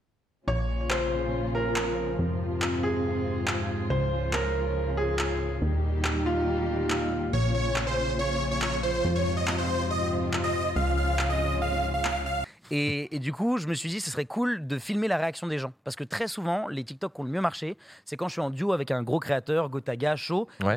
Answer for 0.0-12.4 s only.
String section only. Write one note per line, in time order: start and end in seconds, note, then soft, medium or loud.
0.47 2.17 A#2 medium
0.47 2.17 C#3 medium
0.47 3.87 F3 medium
0.47 2.17 C#4 medium
0.47 2.17 F4 medium
2.19 5.58 G#2 medium
2.19 3.89 C3 medium
2.19 3.89 C4 medium
2.19 5.58 F4 medium
3.90 5.60 C#3 medium
3.90 5.60 F3 medium
3.90 5.60 C#4 medium
5.61 9.01 A#2 medium
5.61 7.31 D#3 medium
5.61 7.31 G3 medium
5.61 7.31 D#4 medium
5.61 7.31 G4 medium
7.33 9.03 C#3 medium
7.33 12.43 F3 medium
7.33 9.03 C#4 medium
7.33 12.43 F4 medium
9.04 10.74 G#2 medium
9.04 10.74 C3 medium
9.04 10.74 C4 medium
10.76 12.44 G#2 medium
10.76 12.44 C#3 medium
10.76 12.44 C#4 medium